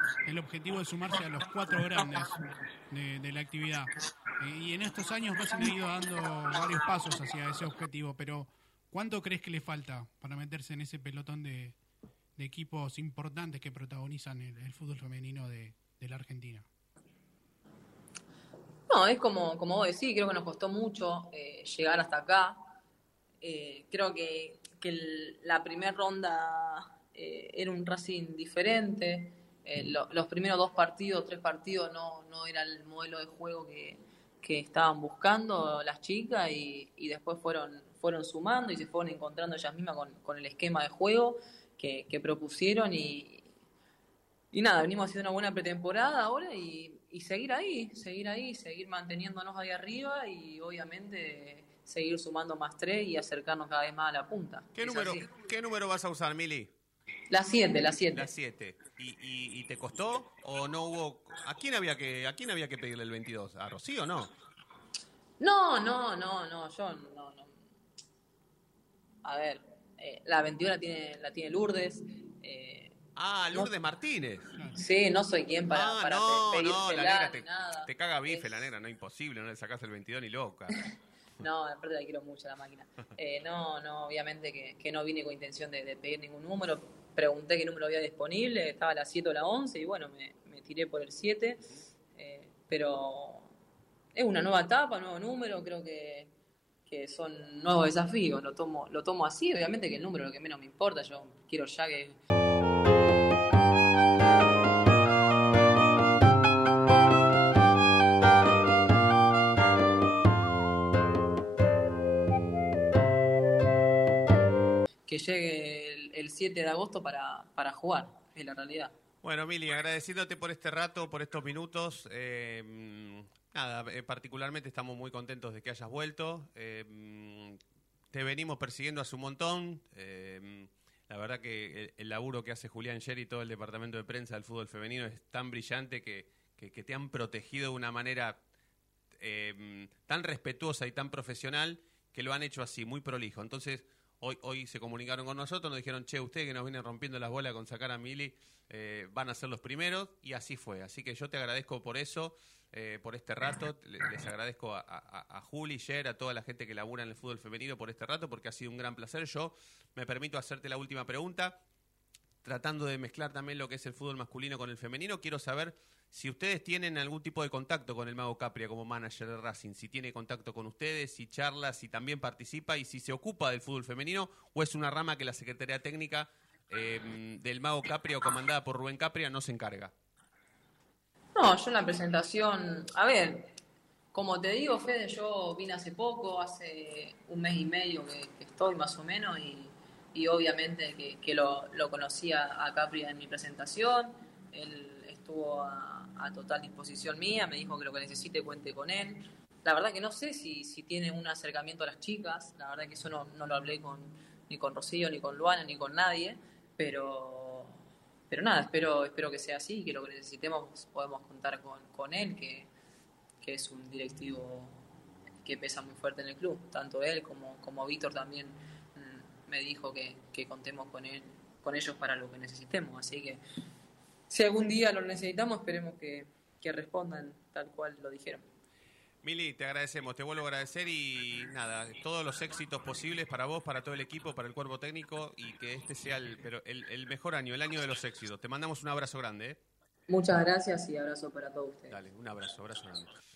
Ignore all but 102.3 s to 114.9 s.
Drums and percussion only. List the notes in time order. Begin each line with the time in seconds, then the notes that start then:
102.87 frame drum
103.09 frame drum
103.31 frame drum
103.53 frame drum
104.19 frame drum
104.42 frame drum
104.64 frame drum
104.86 frame drum
105.54 frame drum
105.77 frame drum
105.99 frame drum
106.22 frame drum
106.88 frame drum
107.11 frame drum
107.33 frame drum
107.56 frame drum
108.24 frame drum
108.46 frame drum
108.68 frame drum
108.89 frame drum
109.57 frame drum
109.79 frame drum
110.02 frame drum
110.25 frame drum
110.93 frame drum
111.15 frame drum
111.37 frame drum
111.59 frame drum
112.28 frame drum
112.73 frame drum
112.95 frame drum
113.63 frame drum
114.07 frame drum
114.30 frame drum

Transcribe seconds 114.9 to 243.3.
que llegue el, el 7 de agosto para, para jugar, es la realidad. Bueno, Mili, agradeciéndote por este rato, por estos minutos. eh, nada, eh, particularmente estamos muy contentos de que hayas vuelto. eh, te venimos persiguiendo hace un montón. la verdad que el, laburo que hace Julián Sher y todo el departamento de prensa del fútbol femenino es tan brillante que- que te han protegido de una manera eh, tan respetuosa y tan profesional que lo han hecho así, muy prolijo. Entonces, hoy, hoy se comunicaron con nosotros, nos dijeron, che, ustedes que nos vienen rompiendo las bolas con sacar a Mili, eh, van a ser los primeros, y así fue. Así que yo te agradezco por eso, eh, por este rato, Le- les agradezco a, a, a Juli, Jer, a toda la gente que labura en el fútbol femenino por este rato, porque ha sido un gran placer. Yo me permito hacerte la última pregunta tratando de mezclar también lo que es el fútbol masculino con el femenino, quiero saber si ustedes tienen algún tipo de contacto con el Mago Capria como manager de Racing, si tiene contacto con ustedes, si charla, si también participa y si se ocupa del fútbol femenino o es una rama que la Secretaría Técnica eh, del Mago Capria o comandada por Rubén Capria no se encarga. No, yo en la presentación, a ver, como te digo, Fede, yo vine hace poco, hace un mes y medio que, que estoy más o menos y, y obviamente que, que lo, lo conocía a Capria en mi presentación, él estuvo a, total disposición mía, me dijo que lo que necesite cuente con él. La verdad que no sé si, si tiene un acercamiento a las chicas, la verdad que eso no, no lo hablé con, ni con Rocío, ni con Luana, ni con nadie, pero pero nada, espero, espero que sea así, que lo que necesitemos podemos contar con, con él, que, que es un directivo que pesa muy fuerte en el club. Tanto él como, como Víctor también me dijo que, que contemos con él, con ellos para lo que necesitemos. Así que si algún día lo necesitamos, esperemos que, que respondan tal cual lo dijeron. Mili, te agradecemos, te vuelvo a agradecer y nada, todos los éxitos posibles para vos, para todo el equipo, para el cuerpo técnico y que este sea el, pero el, el mejor año, el año de los éxitos. Te mandamos un abrazo grande. ¿eh? Muchas gracias y abrazo para todos ustedes. Dale, un abrazo, abrazo grande.